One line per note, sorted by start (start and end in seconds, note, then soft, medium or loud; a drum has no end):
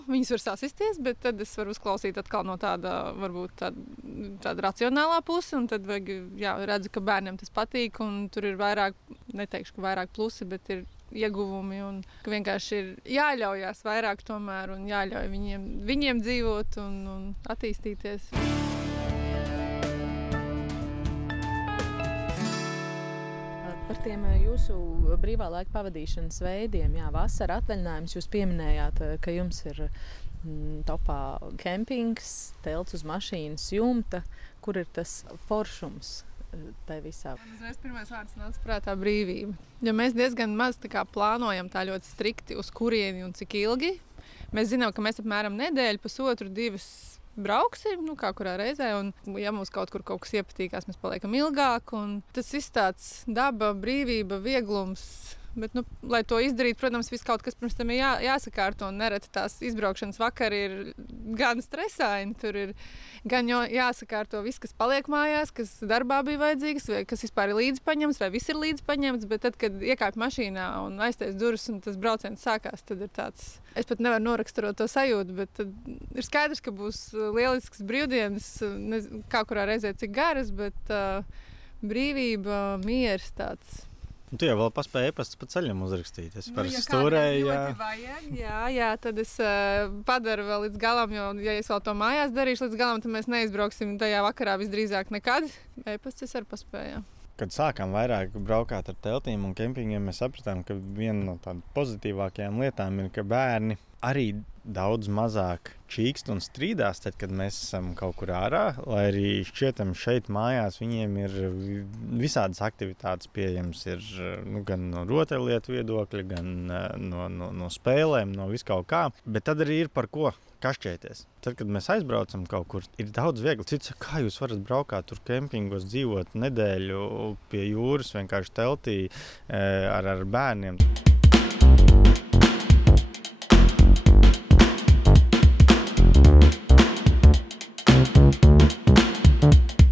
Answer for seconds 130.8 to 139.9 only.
130.96 closed hi-hat soft
131.06 kick medium
131.06 closed hi-hat medium
131.24 kick loud
131.24 closed hi-hat medium
131.33 snare loud
131.33 clap medium
131.33 closed hi-hat medium
131.51 closed hi-hat medium
131.61 131.75 C2 loud
131.61 closed hi-hat medium
131.78 131.86 F#1 medium
131.78 closed hi-hat medium
131.88 132.10 G1 loud
131.88 kick loud
131.88 closed hi-hat medium
132.05 snare medium
132.05 closed hi-hat medium
132.16 closed hi-hat medium
132.33 132.41 F1 medium
132.33 closed hi-hat soft
132.42 snare loud
132.42 clap medium
132.42 closed hi-hat medium
132.60 closed hi-hat medium
132.70 132.77 G1 soft
132.70 kick medium
132.70 closed hi-hat medium
132.87 132.95 G1 medium
132.87 kick loud
132.87 closed hi-hat soft
132.97 closed hi-hat medium
133.14 closed hi-hat soft
133.25 closed hi-hat medium
133.42 closed hi-hat medium
133.51 133.66 F1 medium
133.51 snare loud
133.51 clap medium
133.51 closed hi-hat medium
133.69 closed hi-hat medium
133.79 133.93 F#1 medium
133.79 kick medium
133.79 closed hi-hat medium
133.96 closed hi-hat medium
134.06 134.28 G1 loud
134.06 kick loud
134.06 closed hi-hat medium
134.23 snare medium
134.23 closed hi-hat soft
134.34 closed hi-hat medium
134.51 134.59 F1 medium
134.51 kick medium
134.51 closed hi-hat soft
134.60 snare loud
134.60 clap medium
134.60 closed hi-hat medium
134.78 closed hi-hat medium
134.88 134.95 G1 soft
134.88 kick medium
134.88 closed hi-hat medium
135.05 135.14 G1 medium
135.05 closed hi-hat soft
135.15 kick medium
135.15 closed hi-hat medium
135.33 snare medium
135.33 closed hi-hat soft
135.43 kick medium
135.43 closed hi-hat medium
135.60 kick loud
135.60 closed hi-hat medium
135.69 snare loud
135.69 clap medium
135.69 closed hi-hat medium
135.87 closed hi-hat medium
135.97 136.11 F1 medium
135.97 closed hi-hat medium
136.14 136.23 C#2 medium
136.14 closed hi-hat medium
136.25 136.47 D2 loud
136.25 kick loud
136.25 closed hi-hat medium
136.42 snare medium
136.42 closed hi-hat medium
136.52 closed hi-hat medium
136.69 136.77 C2 loud
136.69 closed hi-hat soft
136.79 snare loud
136.79 clap medium
136.79 closed hi-hat medium
136.97 closed hi-hat medium
137.06 137.13 D2 medium
137.06 kick medium
137.06 closed hi-hat medium
137.24 137.32 D2 medium
137.24 kick loud
137.24 closed hi-hat soft
137.34 closed hi-hat medium
137.51 closed hi-hat soft
137.61 closed hi-hat medium
137.78 closed hi-hat medium
137.88 138.02 C2 medium
137.88 snare loud
137.88 clap medium
137.88 closed hi-hat medium
138.05 closed hi-hat medium
138.15 138.29 C#2 loud
138.15 kick medium
138.15 closed hi-hat medium
138.33 closed hi-hat medium
138.43 138.65 D2 loud
138.43 kick loud
138.43 closed hi-hat medium
138.60 snare medium
138.60 closed hi-hat medium
138.70 closed hi-hat medium
138.87 138.95 C2 medium
138.87 kick medium
138.87 closed hi-hat soft
138.97 snare loud
138.97 clap medium
138.97 closed hi-hat medium
139.15 closed hi-hat medium
139.25 139.32 D2 soft
139.25 kick medium
139.25 closed hi-hat medium
139.42 139.50 D2 medium
139.42 closed hi-hat soft
139.52 kick medium
139.52 closed hi-hat medium
139.69 closed hi-hat soft
139.79 kick loud
139.79 closed hi-hat medium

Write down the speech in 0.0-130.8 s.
Viņas var sasisties, bet tad es varu uzklausīt atkal no tāda, varbūt tāda, tāda racionālā puses. Un tad vajag, jā, redzu, ka bērniem tas patīk. Tur ir vairāk, neteikšu, ka vairāk plusi, bet ir ieguvumi. Un ka vienkārši ir jāļaujas vairāk tomēr un jāļauj viņiem, viņiem dzīvot un, un attīstīties. Par tiem eh, jūsu brīvā laika pavadīšanas veidiem, jā, vasara atvaļinājums. Jūs pieminējāt, eh, ka jums ir mm, topā kempings, telts uz mašīnas jumta. Kur ir tas foršums? Eh, tā visā. Uzreiz pirmais vārds nāca prātā brīvība. Jo mēs diezgan maz tā plānojam tā ļoti strikti, uz kurieni un cik ilgi. Mēs zinām, ka mēs apmēram nedēļu, pusotru, divas brauksim, nu, kā kurā reizē. Un, ja mums kaut kur kaut kas iepatīkās, mēs paliekam ilgāk. Tas ir tāds daba, brīvība, vieglums. Bet, nu, lai to izdarītu, protams, viss kaut kas pirms tam ir jā, jāsakārto. Nereti tās izbraukšanas vakari ir gan stresaini. Tur ir gan jāsakārto viss, kas paliek mājās, kas darbā bija vajadzīgs, vai kas vispār ir līdzi paņemts, vai viss ir līdzi paņemts. Bet tad, kad iekāp mašīnā un aiztais durvis un tas brauciens sākās, tad ir tāds. Es pat nevaru noraksturot to sajūtu, bet ir skaidrs, ka būs lielisks brīvdienas, ne, kā kurā reizē cik garas, bet uh, brīvība, miers tāds Nu, tu jau vēl paspēji e-pastu pa ceļam uzrakstīt. Es nu, ja stūrēju. Jā. Vajag, jā, jā, tad es uh, padaru vēl līdz galam, jo, ja es vēl to mājās darīšu līdz galam, tad mēs neizbrauksim tajā vakarā visdrīzāk nekad. E-pasts es arī paspēju. Kad sākām vairāk braukāt ar teltīm un kempingiem, mēs sapratām, ka viena no tādām pozitīvākajām lietām ir, ka bērni arī daudz mazāk čīkst un strīdās, tad, kad mēs esam kaut kur ārā. Lai arī šķietam šeit mājās, viņiem ir visādas aktivitātes pieejamas. Ir nu, gan no rotaļlietu viedokļa, gan eh, no, no, no spēlēm, no viskaut kā. Bet tad arī ir par ko kašķēties. Tad, kad mēs aizbraucam kaut kur, ir daudz vieglāk. Cits, kā jūs varat braukt tur kempingos, dzīvot nedēļu pie jūras, vienkārši teltī eh, ar, ar bērniem.